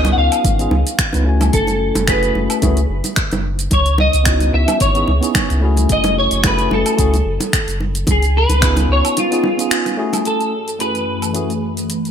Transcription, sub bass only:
0.00 0.14 C#2 medium
0.17 0.29 C#2 medium
0.44 0.67 G#1 loud
0.71 0.84 C#2 medium
1.14 1.50 C#2 loud
1.53 1.91 F#1 medium
1.96 2.32 F#1 medium
2.35 2.47 F#1 medium
2.62 2.85 C#2 loud
2.89 3.02 F#1 medium
3.31 3.68 F#1 loud
3.71 4.09 C#2 medium
4.14 4.50 C#2 medium
4.54 4.66 C#2 medium
4.81 5.04 G#1 loud
5.08 5.20 C#2 medium
5.50 5.86 C#2 loud
5.90 6.28 F#1 medium
6.32 6.68 F#1 medium
6.71 6.84 F#1 medium
6.98 7.22 C#2 loud
7.25 7.38 F#1 medium
7.68 8.04 F#1 loud
8.08 8.46 C#2 medium
8.49 8.86 C#2 medium
8.89 9.02 C#2 medium

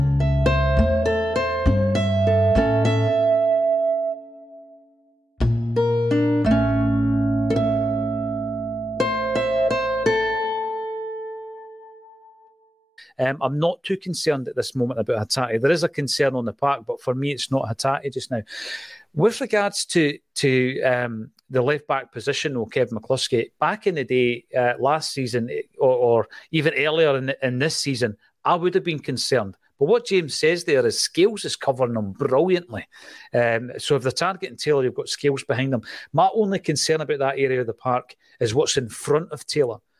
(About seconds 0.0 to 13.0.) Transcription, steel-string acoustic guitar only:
0.00 0.42 C#4 medium
0.00 0.45 A4 medium
0.20 1.94 E5 medium
0.46 1.05 C5 loud
0.79 1.32 A3 medium
1.05 1.35 A4 medium
1.36 1.96 C5 medium
1.67 2.21 C#4 medium
1.95 2.84 E5 medium
2.27 2.53 A4 soft
2.56 3.05 A3 medium
2.56 3.06 C#4 medium
2.56 3.06 A4 medium
2.85 4.10 E5 loud
5.41 6.03 A#2 medium
5.76 6.41 A#4 medium
6.11 6.41 D4 medium
6.46 10.37 A3 medium
6.51 10.43 C#4 medium
7.50 7.56 A4 medium
7.56 9.34 E5 medium
9.00 9.69 C5 loud
9.35 9.65 E5 medium
9.70 10.06 C5 medium
10.06 12.46 A4 medium

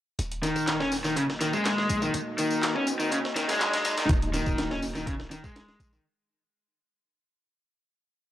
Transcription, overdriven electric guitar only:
0.43 0.79 D#3 medium
0.80 0.90 C#4 medium
1.04 1.15 D#3 medium
1.16 1.23 C#3 loud
1.41 1.52 D#3 medium
1.53 2.01 G#3 medium
2.02 2.12 D#3 medium
2.38 2.74 D#3 medium
2.75 2.86 C#4 medium
2.99 3.10 D#3 medium
3.11 3.18 C#3 loud
3.36 3.47 D#3 medium
3.48 3.96 G#3 medium
3.98 4.08 D#3 medium
4.34 4.69 D#3 medium
4.71 4.81 C#4 medium
4.95 5.05 D#3 medium
5.06 5.13 C#3 loud
5.31 5.42 D#3 medium
5.44 5.91 G#3 medium
5.93 6.03 D#3 medium

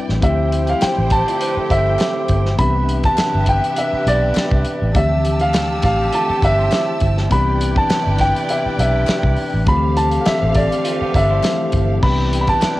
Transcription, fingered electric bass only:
0.09 0.21 A1 medium
0.23 0.73 D2 loud
0.83 muted fingered electric bass stroke soft
0.98 1.23 A1 medium
1.57 muted fingered electric bass stroke soft
1.71 1.95 G1 medium
2.29 2.54 G1 loud
2.59 3.09 C2 loud
3.18 muted fingered electric bass stroke soft
3.35 3.59 G1 medium
3.93 muted fingered electric bass stroke soft
4.07 4.32 B1 loud
4.51 4.63 C2 medium
4.82 4.93 A1 medium
4.95 5.80 D2 loud
5.84 6.09 A1 medium
6.30 muted fingered electric bass stroke soft
6.42 6.68 G1 loud
7.02 7.27 G1 loud
7.31 7.81 C2 loud
7.90 muted fingered electric bass stroke soft
8.07 8.31 G1 medium
8.66 muted fingered electric bass stroke medium
8.79 9.04 B1 medium
9.09 muted fingered electric bass stroke soft
9.24 9.35 C2 medium
9.54 9.65 A1 medium
9.67 10.17 D2 loud
10.27 muted fingered electric bass stroke soft
10.43 10.67 A1 medium
11.01 muted fingered electric bass stroke soft
11.14 11.39 G1 medium
11.73 11.98 G1 loud
12.03 12.53 C2 loud
12.63 muted fingered electric bass stroke soft

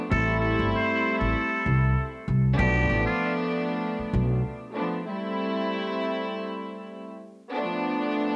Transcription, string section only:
0.10 2.11 G3 loud
0.10 2.11 A3 medium
0.10 2.11 C4 medium
0.10 2.11 E4 loud
2.56 4.57 F3 loud
2.56 4.57 A3 medium
2.56 4.58 B3 medium
2.56 4.58 D4 loud
4.73 5.02 F3 medium
4.73 5.03 A3 medium
4.73 5.03 B3 medium
4.73 5.03 D4 medium
5.05 7.06 G3 medium
5.05 7.06 A3 medium
5.05 7.06 C4 medium
5.05 7.06 E4 loud
7.51 8.36 F3 medium
7.51 8.36 A3 medium
7.51 8.36 B3 medium
7.51 8.36 D4 loud

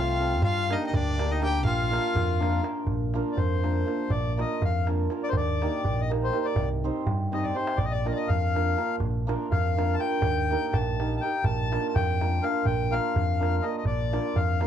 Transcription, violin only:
0.00 0.43 F5 loud
0.44 0.74 F5 loud
0.72 0.86 D#5 medium
0.87 0.96 D#5 medium
0.95 1.33 D5 loud
1.31 1.42 D#5 medium
1.44 1.64 G5 loud
1.65 2.61 F5 loud

